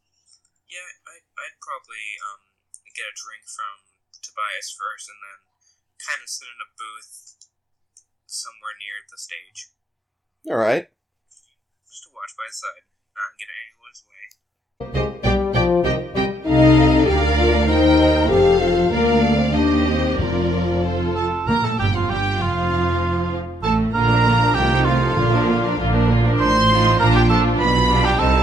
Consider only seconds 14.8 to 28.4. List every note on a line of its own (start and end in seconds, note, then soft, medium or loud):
14.94 15.03 C2 medium
14.94 15.02 C3 soft
14.94 15.08 G#3 medium
14.94 15.03 G4 soft
14.94 15.03 C5 soft
14.94 15.03 D#5 soft
15.24 15.32 B1 medium
15.24 15.32 B2 medium
15.24 15.54 G3 medium
15.24 15.33 G4 medium
15.24 15.32 D5 soft
15.24 15.32 G5 medium
15.54 15.62 B1 medium
15.54 15.62 B2 soft
15.54 15.84 F3 medium
15.54 15.63 G4 soft
15.54 15.62 D5 soft
15.54 15.62 G5 soft
15.84 15.92 C2 medium
15.84 15.92 C3 medium
15.84 15.98 D#3 medium
15.84 15.92 G4 medium
15.84 15.94 D#5 medium
15.84 15.93 G5 soft
16.15 16.24 C2 medium
16.15 16.24 C3 medium
16.15 16.29 G3 medium
16.15 16.23 G4 medium
16.15 16.24 D#5 soft
16.15 16.24 G5 soft
16.46 17.04 C2 medium
16.46 17.04 C3 medium
16.46 17.06 D#4 medium
16.46 17.04 A4 medium
16.46 17.05 D#5 medium
16.46 17.04 F5 medium
17.06 17.67 D2 medium
17.06 17.68 D2 medium
17.06 17.20 G4 medium
17.06 17.67 A#4 medium
17.06 17.69 D5 medium
17.06 17.67 F5 medium
17.38 17.53 F4 medium
17.54 17.60 D4 medium
17.67 18.29 D#2 medium
17.67 18.28 D#4 medium
17.67 18.28 A#4 medium
17.67 18.28 C5 medium
17.67 18.30 G5 medium
18.28 18.91 F1 medium
18.28 18.91 F2 medium
18.28 18.60 G4 medium
18.28 18.91 A4 medium
18.28 18.91 C5 medium
18.28 18.90 F5 medium
18.59 18.91 F4 medium
18.90 19.51 D2 medium
18.90 19.52 D2 medium
18.90 19.37 A#3 medium
18.90 19.22 A#4 soft
18.90 19.54 D5 soft
18.90 19.52 F5 medium
19.22 19.30 A4 soft
19.37 19.53 C4 medium
19.52 20.17 D#2 soft
19.52 20.18 D#2 medium
19.52 19.85 D4 medium
19.52 20.17 G4 soft
19.52 20.18 C5 soft
19.52 20.19 D#5 soft
19.87 20.19 C4 medium
20.17 21.28 F1 soft
20.17 20.79 F2 medium
20.17 21.28 F2 soft
20.17 21.14 F3 medium
20.17 20.82 F4 soft
20.17 20.81 A#4 soft
20.17 20.82 D5 soft
20.83 21.27 F4 soft
20.83 21.27 A4 soft
20.83 21.17 C5 soft
21.15 21.49 A4 medium
21.15 21.24 A5 soft
21.47 21.54 A#1 soft
21.47 22.06 A#2 soft
21.47 21.55 A#2 medium
21.47 21.55 A#3 soft
21.47 21.66 A#4 medium
21.47 21.63 A#4 medium
21.47 21.64 A#5 medium
21.63 21.79 A2 soft
21.63 21.70 A3 soft
21.63 21.70 A4 soft
21.63 21.79 A4 soft
21.63 21.79 A5 soft
21.79 21.94 G1 soft
21.79 21.95 G2 soft
21.79 21.85 G3 soft
21.79 21.86 G4 medium
21.79 21.95 G4 soft
21.79 21.95 G5 soft
21.94 22.10 F2 soft
21.94 22.10 F3 soft
21.94 22.11 F4 soft
21.94 22.10 F4 soft
21.94 22.10 F5 soft
22.10 22.41 G1 soft
22.10 22.41 G2 soft
22.10 22.18 G3 soft
22.10 22.43 G4 medium
22.10 22.42 G4 soft
22.10 22.41 G5 soft
22.41 23.34 F1 soft
22.41 23.34 F2 soft
22.41 23.32 F3 soft
22.41 23.32 F4 soft
22.41 23.34 F4 soft
22.41 23.34 F5 soft
23.62 23.93 A1 medium
23.62 23.94 A2 medium
23.62 23.93 A3 medium
23.62 23.77 A4 medium
23.62 23.72 A4 medium
23.62 23.72 A5 soft
23.94 24.49 A#1 soft
23.94 24.50 A#2 medium
23.94 24.09 D3 soft
23.94 24.09 A#3 soft
23.94 24.11 F4 soft
23.94 24.56 A#4 medium
23.94 24.55 A#5 medium
24.09 24.26 F3 soft
24.09 24.25 D4 soft
24.09 24.26 D4 soft
24.09 24.26 A#4 soft
24.24 24.40 D3 soft
24.24 24.40 A#3 soft
24.24 24.42 F4 soft
24.40 24.56 F3 soft
24.40 24.56 D4 soft
24.40 24.57 D4 soft
24.40 24.57 A#4 soft
24.55 25.10 C2 medium
24.55 25.11 C3 medium
24.55 24.70 D#3 soft
24.55 24.70 A3 soft
24.55 24.71 C4 soft
24.55 24.71 F4 soft
24.55 24.87 G4 medium
24.55 24.87 G5 medium
24.71 24.87 F3 soft
24.71 24.87 C4 soft
24.71 24.87 D#4 soft
24.71 24.88 A4 soft
24.85 25.02 D#3 soft
24.85 25.02 A3 soft
24.85 25.03 C4 soft
24.85 25.79 F4 medium
24.85 25.03 F4 soft
24.85 25.78 F5 soft
25.01 25.18 F3 soft
25.01 25.18 C4 soft
25.01 25.19 D#4 soft
25.01 25.19 A4 soft
25.16 25.72 A#1 medium
25.16 26.06 A#2 medium
25.16 25.72 A#2 medium
25.16 25.32 D3 soft
25.16 25.32 A#3 soft
25.16 25.33 F4 medium
25.32 25.49 F3 soft
25.32 25.49 D4 soft
25.32 25.50 A#4 soft
25.47 25.64 D3 soft
25.47 25.64 A#3 soft
25.47 25.64 F4 soft
25.62 25.79 F3 soft
25.62 25.79 D4 soft
25.62 25.79 A#4 soft
25.78 26.33 A#1 medium
25.78 26.34 A#2 medium
25.78 25.93 D3 soft
25.78 25.93 A#3 soft
25.78 25.94 F4 medium
25.93 26.09 F3 soft
25.93 26.09 D4 soft
25.93 26.11 D4 soft
25.93 26.11 A#4 soft
26.08 26.24 D3 soft
26.08 26.25 A#3 soft
26.08 26.26 F4 soft
26.22 26.39 F3 soft
26.22 26.39 D4 soft
26.27 26.42 D4 soft
26.27 26.42 A#4 soft
26.39 26.92 A1 medium
26.39 26.93 A2 medium
26.39 26.96 C5 medium
26.39 26.96 C6 medium
26.69 26.96 F3 soft
26.69 26.99 C4 soft
26.69 27.00 D#4 medium
26.69 26.98 F4 soft
26.97 27.52 A#1 medium
26.97 27.53 A#2 medium
26.97 27.25 F3 soft
26.97 27.25 D4 soft
26.97 27.28 D4 medium
26.97 27.27 F4 medium
26.97 27.07 A#4 medium
26.97 27.14 A#5 medium
27.15 27.22 G4 medium
27.15 27.30 G5 medium
27.26 27.57 F3 soft
27.26 27.58 D4 soft
27.26 27.59 D4 soft
27.26 27.58 F4 soft
27.26 27.43 A4 medium
27.26 27.37 A5 medium
27.59 28.13 B1 medium
27.59 28.13 B2 medium
27.59 28.06 B4 medium
27.59 28.04 B5 medium
27.87 28.18 G3 soft
27.87 28.18 D4 soft
27.87 28.19 D4 soft
27.87 28.19 F4 soft
28.05 28.21 G4 medium
28.05 28.21 G5 medium
28.18 28.42 C2 medium
28.18 28.42 C3 medium
28.18 28.42 G3 soft
28.18 28.42 C4 soft
28.18 28.42 D#4 soft
28.18 28.42 A4 medium
28.18 28.42 A5 medium